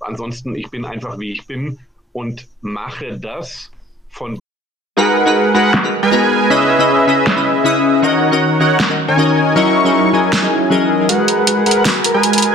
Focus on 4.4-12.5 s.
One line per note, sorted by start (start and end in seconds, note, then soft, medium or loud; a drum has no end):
4.97 5.24 G#3 medium
4.97 5.53 G#3 medium
4.97 5.24 D#4 medium
4.97 5.24 F#4 medium
4.97 5.53 G#4 medium
4.97 5.53 A#4 medium
4.97 5.24 A#4 medium
4.97 5.53 B4 medium
4.97 5.25 B4 loud
4.97 5.53 F#5 medium
5.26 5.31 G#3 medium
5.26 5.31 D#4 medium
5.26 5.31 F#4 medium
5.26 5.31 A#4 medium
5.26 5.32 B4 loud
5.54 5.59 G#3 medium
5.54 5.71 G#3 loud
5.54 5.60 D#4 medium
5.54 5.60 F#4 medium
5.54 5.71 G#4 medium
5.54 5.71 A#4 medium
5.54 5.60 A#4 medium
5.54 5.71 B4 medium
5.54 5.60 B4 medium
5.54 5.71 F#5 loud
5.74 snare loud
5.83 5.88 G#3 medium
5.83 5.88 D#4 medium
5.83 5.88 F#4 medium
5.83 5.89 A#4 medium
5.83 5.89 B4 medium
6.03 6.48 G#3 medium
6.03 6.48 G#4 medium
6.03 6.48 A#4 medium
6.03 6.48 B4 medium
6.03 6.48 G#5 medium
6.11 6.48 G#3 medium
6.11 6.49 B3 loud
6.11 6.48 D#4 medium
6.11 6.48 F#4 medium
6.11 6.48 A#5 medium
6.49 6.77 C#3 medium
6.49 6.77 C#4 medium
6.49 7.05 C#4 loud
6.49 6.77 E4 medium
6.49 7.05 G#4 medium
6.49 7.05 B4 medium
6.49 6.77 B4 medium
6.49 7.05 D#5 medium
6.49 6.78 D#5 loud
6.49 7.05 E5 loud
6.78 6.83 C#3 medium
6.78 6.84 C#4 medium
6.78 6.84 E4 medium
6.78 6.84 B4 medium
6.78 6.84 D#5 loud
7.07 7.12 C#3 medium
7.07 7.12 C#4 medium
7.07 8.01 C#4 medium
7.07 7.13 E4 medium
7.07 8.01 G#4 medium
7.07 8.01 B4 medium
7.07 7.13 B4 medium
7.07 8.01 D#5 medium
7.07 7.13 D#5 medium
7.07 8.01 E5 medium
7.27 snare loud
7.36 7.41 C#3 medium
7.36 7.41 C#4 medium
7.36 7.41 E4 medium
7.36 7.41 B4 medium
7.36 7.42 D#5 medium
7.64 8.00 C#3 medium
7.64 8.01 C#4 medium
7.64 8.01 E4 medium
7.64 8.01 B4 medium
7.64 8.01 D#6 loud
8.02 8.29 D#3 medium
8.02 8.58 D#3 medium
8.02 8.29 C#4 medium
8.02 8.58 D#4 medium
8.02 8.30 F#4 medium
8.02 8.58 A#4 medium
8.02 8.30 A#4 medium
8.02 8.58 C#5 medium
8.02 8.30 D#5 loud
8.02 8.58 F#5 medium
8.31 8.36 D#3 medium
8.31 8.36 C#4 medium
8.31 8.37 F#4 medium
8.31 8.37 A#4 medium
8.31 8.37 D#5 loud
8.59 8.65 D#3 medium
8.59 8.77 D#3 medium
8.59 8.65 C#4 medium
8.59 8.77 D#4 medium
8.59 8.65 F#4 medium
8.59 8.77 A#4 medium
8.59 8.66 A#4 medium
8.59 8.77 C#5 medium
8.59 8.66 D#5 medium
8.59 8.77 F#5 loud
8.80 snare loud
8.89 8.94 D#3 medium
8.89 8.94 C#4 medium
8.89 8.94 F#4 medium
8.89 8.94 A#4 medium
8.89 8.95 D#5 medium
9.08 9.54 D#3 medium
9.08 9.54 D#4 medium
9.08 9.54 A#4 medium
9.08 9.54 C#5 medium
9.08 9.54 G#5 medium
9.17 9.53 D#3 medium
9.17 9.54 C#4 medium
9.17 9.54 F#4 medium
9.17 9.54 A#4 medium
9.17 9.54 D#5 loud
9.55 9.82 F#3 medium
9.55 10.11 F#3 loud
9.55 9.82 C#4 medium
9.55 10.11 C#4 medium
9.55 10.11 D#4 medium
9.55 10.11 E4 medium
9.55 9.83 E4 medium
9.55 9.83 G#4 medium
9.55 10.11 A#4 medium
9.55 9.83 A#4 medium
9.55 9.83 D#5 loud
9.55 10.11 C#6 loud
9.84 9.89 F#3 medium
9.84 9.89 C#4 medium
9.84 9.90 E4 medium
9.84 9.90 G#4 medium
9.84 9.90 A#4 medium
9.84 9.90 D#5 loud
10.13 10.18 F#3 medium
10.13 11.07 F#3 medium
10.13 10.18 C#4 medium
10.13 11.07 C#4 medium
10.13 11.07 D#4 medium
10.13 11.07 E4 medium
10.13 10.18 E4 medium
10.13 10.19 G#4 medium
10.13 11.07 A#4 medium
10.13 10.19 A#4 medium
10.13 10.19 D#5 medium
10.13 11.07 G#5 medium
10.33 snare loud
10.42 10.47 F#3 medium
10.42 10.47 C#4 medium
10.42 10.47 E4 medium
10.42 10.47 G#4 medium
10.42 10.47 A#4 medium
10.42 10.48 D#5 medium
10.70 11.07 E3 medium
10.70 11.06 F#3 medium
10.70 11.07 C#4 medium
10.70 11.07 G#4 medium
10.70 11.07 A#4 medium
10.70 11.07 D#5 loud
11.09 11.64 G#3 medium
11.09 11.47 F#4 loud
11.09 11.64 G#4 medium
11.09 11.64 A#4 medium
11.09 11.64 B4 medium
11.09 11.64 F#5 medium
11.09 closed hi-hat medium
11.19 11.57 G#4 loud
11.28 11.44 A#4 medium
11.28 closed hi-hat medium
11.38 11.72 B4 medium
11.47 11.85 F#4 medium
11.47 closed hi-hat medium
11.57 11.95 G#4 loud
11.66 11.83 G#3 loud
11.66 11.83 G#4 medium
11.66 11.82 A#4 medium
11.66 11.83 A#4 medium
11.66 11.83 B4 medium
11.66 11.83 F#5 loud
11.66 closed hi-hat soft
11.71 closed hi-hat medium
11.76 12.10 B4 loud
11.85 12.23 F#4 medium
11.85 snare loud
11.85 closed hi-hat medium
11.95 12.33 G#4 loud
12.04 12.20 A#4 medium
12.04 closed hi-hat medium
12.14 12.54 G#3 medium
12.14 12.54 G#4 medium
12.14 12.54 A#4 medium
12.14 12.54 B4 medium
12.14 12.49 B4 medium
12.14 12.54 G#5 medium
12.23 12.54 F#4 medium
12.23 closed hi-hat medium
12.33 12.54 G#4 loud
12.33 closed hi-hat soft
12.38 closed hi-hat medium
12.42 12.54 A#4 medium
12.42 closed hi-hat medium